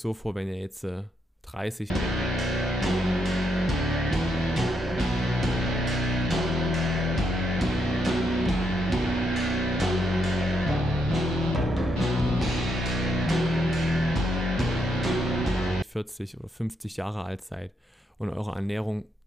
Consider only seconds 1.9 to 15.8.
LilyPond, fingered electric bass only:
\new Staff \with { instrumentName = "Fingered electric bass" } { \clef bass \time 4/4 \key b \minor \tempo 4 = 69 b,,,4 fis,,4 d,,8 e,,8 b,,,8 b,,8 | b,,,4 e,,4 fis,,8 b,,,4 fis,,8 | b,,,4 fis,,4 d,,8 e,,8 b,,,8 b,,8 | b,,,4 e,,4 fis,,8 b,,,4 fis,,8 | }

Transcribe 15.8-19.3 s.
äh, 40 oder 50 Jahre alt seid und eure Ernährung